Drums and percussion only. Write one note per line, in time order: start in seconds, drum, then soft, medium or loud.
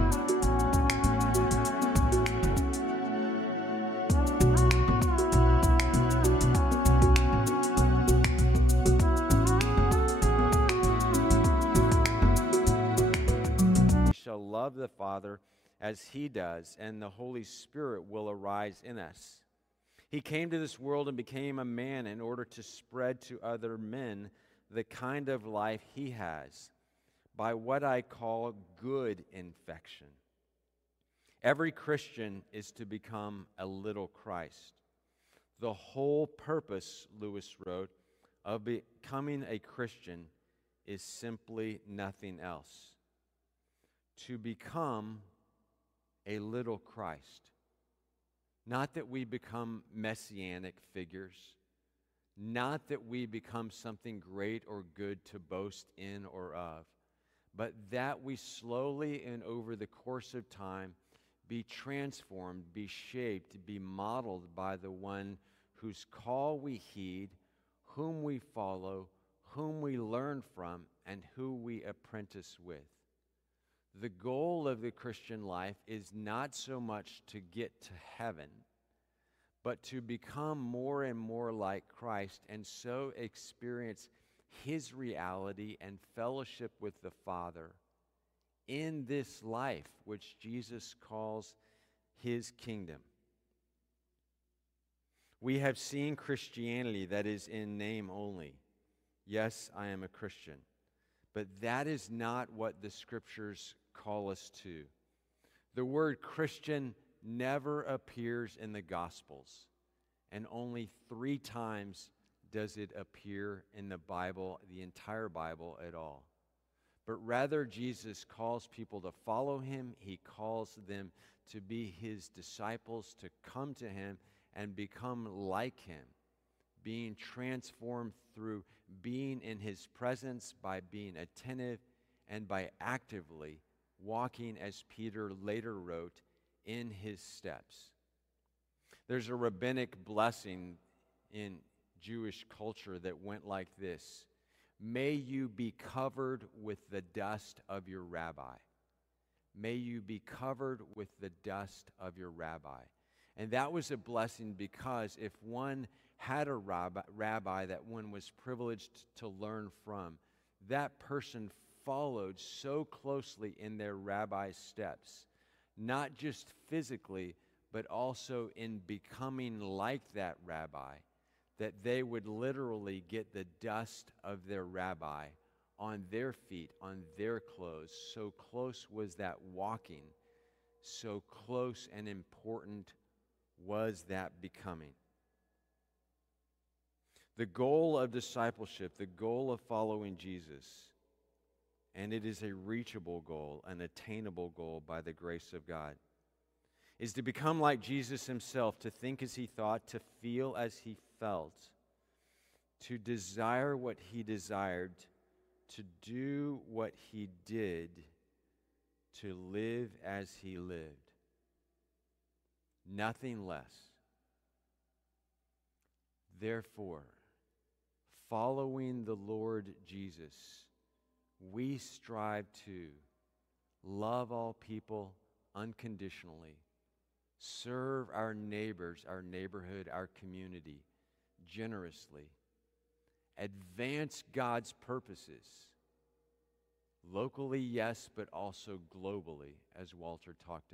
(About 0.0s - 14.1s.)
0.12 cabasa medium
0.28 open hi-hat medium
0.28 cabasa soft
0.42 open hi-hat soft
0.42 cabasa soft
0.59 cabasa soft
0.73 kick loud
0.73 cabasa medium
0.90 finger snap medium
0.90 open hi-hat medium
0.90 cabasa soft
1.04 open hi-hat soft
1.04 cabasa soft
1.21 cabasa soft
1.35 cabasa medium
1.51 open hi-hat medium
1.51 cabasa soft
1.65 open hi-hat soft
1.65 cabasa soft
1.82 cabasa soft
1.95 kick medium
1.95 cabasa medium
2.12 open hi-hat medium
2.12 cabasa soft
2.26 finger snap medium
2.26 open hi-hat soft
2.26 cabasa soft
2.43 cabasa soft
2.57 kick medium
2.57 cabasa medium
2.73 open hi-hat medium
2.73 cabasa soft
4.10 kick loud
4.10 open hi-hat soft
4.10 cabasa soft
4.27 cabasa soft
4.41 cabasa medium
4.57 open hi-hat medium
4.57 cabasa soft
4.71 finger snap medium
4.71 open hi-hat soft
4.71 cabasa soft
5.02 kick loud
5.02 cabasa medium
5.18 open hi-hat medium
5.18 cabasa soft
5.32 open hi-hat soft
5.32 cabasa soft
5.63 kick loud
5.63 cabasa medium
5.80 finger snap medium
5.80 open hi-hat medium
5.80 cabasa soft
5.94 open hi-hat soft
5.94 cabasa soft
6.11 cabasa soft
6.25 cabasa medium
6.41 open hi-hat medium
6.41 cabasa soft
6.55 kick loud
6.55 open hi-hat soft
6.55 cabasa soft
6.72 cabasa soft
6.86 cabasa medium
7.02 kick loud
7.02 open hi-hat medium
7.02 cabasa soft
7.16 finger snap medium
7.16 open hi-hat soft
7.16 cabasa soft
7.47 cabasa medium
7.63 open hi-hat medium
7.63 cabasa soft
7.77 open hi-hat soft
7.77 cabasa soft
8.08 cabasa medium
8.24 finger snap medium
8.24 kick loud
8.24 open hi-hat medium
8.24 cabasa soft
8.38 open hi-hat soft
8.38 cabasa soft
8.55 kick medium
8.55 cabasa soft
8.69 cabasa medium
8.86 open hi-hat medium
8.86 cabasa soft
8.99 kick loud
8.99 open hi-hat soft
8.99 cabasa soft
9.17 cabasa soft
9.31 cabasa medium
9.47 open hi-hat medium
9.47 cabasa soft
9.61 finger snap medium
9.61 open hi-hat soft
9.61 cabasa soft
9.91 kick loud
9.91 cabasa medium
10.08 open hi-hat medium
10.08 cabasa soft
10.22 open hi-hat soft
10.22 cabasa soft
10.52 kick loud
10.52 cabasa medium
10.69 finger snap medium
10.69 open hi-hat medium
10.69 cabasa soft
10.83 open hi-hat soft
10.83 cabasa soft
11.00 cabasa soft
11.14 cabasa medium
11.31 open hi-hat medium
11.31 cabasa soft
11.44 kick loud
11.44 open hi-hat soft
11.44 cabasa soft
11.61 cabasa soft
11.75 cabasa medium
11.92 kick loud
11.92 open hi-hat medium
11.92 cabasa soft
12.06 finger snap medium
12.06 open hi-hat soft
12.06 cabasa soft
12.37 cabasa medium
12.53 open hi-hat medium
12.53 cabasa soft
12.67 open hi-hat soft
12.67 cabasa soft
12.98 cabasa medium
13.14 finger snap medium
13.14 kick loud
13.14 open hi-hat medium
13.14 cabasa soft
13.28 open hi-hat soft
13.28 cabasa soft
13.45 kick medium
13.45 cabasa soft
13.59 cabasa medium
13.75 open hi-hat medium
13.75 cabasa soft
13.89 kick loud
13.89 open hi-hat soft
13.89 cabasa soft
14.06 cabasa soft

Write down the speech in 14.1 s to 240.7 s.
shall love the Father as He does, and the Holy Spirit will arise in us. He came to this world and became a man in order to spread to other men the kind of life He has by what I call good infection. Every Christian is to become a little Christ. The whole purpose, Lewis wrote, of becoming a Christian is simply nothing else. To become a little Christ. Not that we become messianic figures, not that we become something great or good to boast in or of. But that we slowly and over the course of time be transformed, be shaped, be modeled by the one whose call we heed, whom we follow, whom we learn from, and who we apprentice with. The goal of the Christian life is not so much to get to heaven, but to become more and more like Christ and so experience his reality and fellowship with the Father in this life, which Jesus calls his kingdom. We have seen Christianity that is in name only. Yes, I am a Christian. But that is not what the scriptures call us to. The word Christian never appears in the Gospels, and only three times does it appear in the Bible, the entire Bible at all. But rather, Jesus calls people to follow him. He calls them to be his disciples, to come to him and become like him, being transformed through being in his presence by being attentive and by actively walking, as Peter later wrote, in his steps. There's a rabbinic blessing in Jewish culture that went like this May you be covered with the dust of your rabbi. May you be covered with the dust of your rabbi. And that was a blessing because if one had a rabbi, rabbi that one was privileged to learn from, that person followed so closely in their rabbi's steps, not just physically, but also in becoming like that rabbi that they would literally get the dust of their rabbi on their feet, on their clothes. So close was that walking, so close and important was that becoming. The goal of discipleship, the goal of following Jesus, and it is a reachable goal, an attainable goal by the grace of God, is to become like Jesus himself, to think as he thought, to feel as he felt, to desire what he desired, to do what he did, to live as he lived. Nothing less. Therefore, following the Lord Jesus, we strive to love all people unconditionally, serve our neighbors, our neighborhood, our community generously, advance God's purposes. Locally, yes, but also globally, as Walter talked